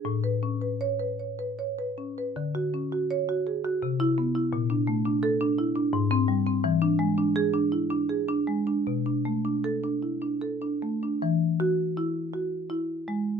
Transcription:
\new Staff \with { instrumentName = "Marimba" } { \time 3/4 \key e \mixolydian \tempo 4 = 80 << { r4 cis''8 r4. | r4 cis''8 r8. e'8 r16 | r4 a'8 r8. bis8 r16 | r4 gis'8 r4. |
r4 a'8 r4. | r8 fis'8. r4. r16 | } \\ { a,16 b'16 cis'16 b'8 b'16 cis''16 b'16 cis''16 b'16 cis'16 b'16 | d16 fis'16 cis'16 fis'8 fis'16 gis'16 fis'16 c8 b16 e'16 | ais,16 d'16 a16 d'8 d'16 e'16 d'16 gis,8 g16 bis16 | e16 d'16 gis16 d'8 d'16 e'16 d'16 gis'16 d'16 gis16 d'16 |
b,16 d'16 a16 d'8 d'16 e'16 d'16 a'16 d'16 a16 d'16 | e4 e'8 fis'8 e'8 gis8 | } >> }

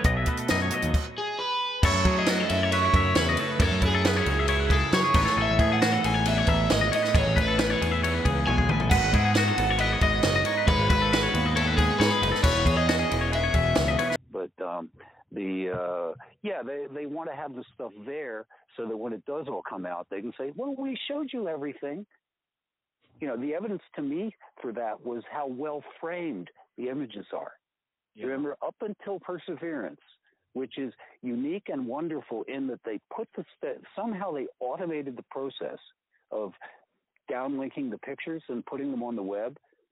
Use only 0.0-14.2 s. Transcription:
<<
  \new Staff \with { instrumentName = "Overdriven electric guitar" } { \time 4/4 \key fis \dorian \tempo 4 = 136 b'2~ b'8 gis'8 b'4 | cis''8. dis''8. e''8 cis''4 b'4 | a'8 gis'2 a'8 cis''4 | e''8. fis''8. gis''8 e''4 dis''8 dis''8 |
cis''8 b'2 r8 gis''4 | fis''4 fis''4 dis''8 dis''8 dis''4 | b'8 b'4. a'8 gis'8 b'4 | cis''8. dis''4~ dis''16 e''2 | }
  \new Staff \with { instrumentName = "Clean electric guitar" } { \time 4/4 \key fis \dorian dis''16 e''16 b'16 a'16 dis''16 cis''16 dis''8 r2 | a'8 gis'16 gis'16 fis'16 a'8 cis''16 b'16 cis''16 e''8 cis''16 dis''16 cis''16 b'16 | cis''8 b'16 a'16 b'16 cis''8 e''16 cis''16 b'16 gis'8 cis''16 gis'16 b'16 a'16 | a'8 gis'16 gis'16 fis'16 a'8 cis''16 b'16 cis''16 e''8 cis''16 dis''16 cis''16 b'16 |
cis''8 b'16 a'16 b'16 cis''8 e''16 cis''16 b'16 gis'8 cis''16 gis'16 b'16 a'16 | b'8 gis'16 gis'16 fis'16 a'8 cis''16 b'16 cis''16 dis''8 cis''16 dis''16 cis''16 b'16 | cis''8 b'16 a'16 b'16 cis''8 dis''16 cis''16 b'16 gis'8 cis''16 gis'16 b'16 a'16 | b'8 gis'16 gis'16 fis'16 gis'8 cis''16 b'16 cis''16 e''8 cis''16 dis''16 cis''16 b'16 | }
  \new Staff \with { instrumentName = "Clean electric guitar" } { \time 4/4 \key fis \dorian << { r8 a8 dis'4 r2 | <fis a cis' e'>8 e'8 b16 cis'8. e'4. a8 | r8 e'8 b16 cis'8. e'4. <e gis b gis'>8 | gis'8 b4 gis'4. gis8 r8 |
gis'8 b4 gis'4. gis8 r8 | <b dis' fis'>8 e'16 fis'16 fis'4 e'16 fis'4~ fis'16 dis'8 | r8 fis'8 fis'4 e'16 fis'4~ fis'16 dis'8 | r8 gis'8 cis'4 gis'4. b8 | } \\ { b,4. fis8 r2 | fis,4. fis4 cis4. | fis,4. fis4 cis4 a,8~ | a,4 e4 e,4. a,8~ |
a,4 e4 e,4. a,8 | gis,4. b4 gis,4. | gis,4. b4 gis,4. | e,4. e4 b,4. | } >> }
  \new Staff \with { instrumentName = "Picked electric bass" } { \clef bass \time 4/4 \key fis \dorian b,,8 r8 fis,8 r16 dis,16 r2 | fis,16 fis,16 fis4 fis,4 fis,8 e,8 r8 | fis,16 fis,16 fis,4 cis,4. fis16 r16 a,,16 r16 | a,,16 a,,16 a,4 a,,4 a,,8 gis,,8 r8 |
a,,16 a,,16 a,,4 e,4 cis,8 b,,8 a,,8 | gis,,16 gis,,16 gis,4 gis,,4 gis,,8 fis,,8 r8 | gis,,16 gis,,16 gis,,4 dis,4. gis,16 r16 fis,,16 r16 | e,,16 e,,16 e,4 e,,4 e,,8 cis,8 r8 | }
  \new DrumStaff \with { instrumentName = "Drums" } \drummode { \time 4/4 <hh bd>8 <hh bd>16 hh16 <hh sn>8 hh16 hh16 <cymc bd>4 r4 | <cymc bd>8 <bd cymr>8 <cymr sn>8 cymr8 cymr8 <bd cymr>8 <cymr sn>8 cymr8 | <bd cymr>8 <bd cymr>8 <cymr sn>8 cymr8 cymr8 <bd cymr>8 <cymr sn>8 <cymc bd>16 sn16 | r8 <bd cymr>8 <cymr sn>8 cymr8 cymr8 <bd cymr>8 <cymr sn>8 cymr16 sn16 |
<bd cymr>8 <bd cymr>8 <cymr sn>8 cymr8 cymr8 <bd cymr>8 tommh16 bd16 toml16 tomfh16 | <cymc bd>8 <bd cymr>8 <cymr sn>8 cymr8 cymr8 <bd cymr>8 <cymr sn>8 cymr8 | <bd cymr>8 <bd cymr>8 <cymr sn>8 cymr8 cymr8 <bd cymr>8 <cymr sn>8 cymr16 sn16 | <cymc bd>8 <bd cymr>8 <cymr sn>8 cymr8 cymr8 <bd cymr>8 <cymr sn>8 cymr16 sn16 | }
>>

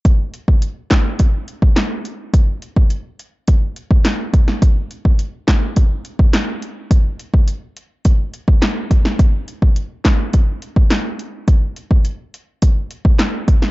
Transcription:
\new DrumStaff \with { instrumentName = "Drums" } \drummode { \time 4/4 \tempo 4 = 105 <hh bd>8 hh16 bd16 hh8 <hc hh bd sn>8 <hh bd>8 hh16 bd16 <hc hh sn>8 hh8 | <hh bd>8 hh16 bd16 hh8 hh8 <hh bd>8 hh16 bd16 <hc hh sn>8 <hh bd>16 sn16 | <hh bd>8 hh16 bd16 hh8 <hc hh bd sn>8 <hh bd>8 hh16 bd16 <hc hh sn>8 hh8 | <hh bd>8 hh16 bd16 hh8 hh8 <hh bd>8 hh16 bd16 <hc hh sn>8 <hh bd>16 sn16 |
<hh bd>8 hh16 bd16 hh8 <hc hh bd sn>8 <hh bd>8 hh16 bd16 <hc hh sn>8 hh8 | <hh bd>8 hh16 bd16 hh8 hh8 <hh bd>8 hh16 bd16 <hc hh sn>8 <hh bd>16 sn16 | }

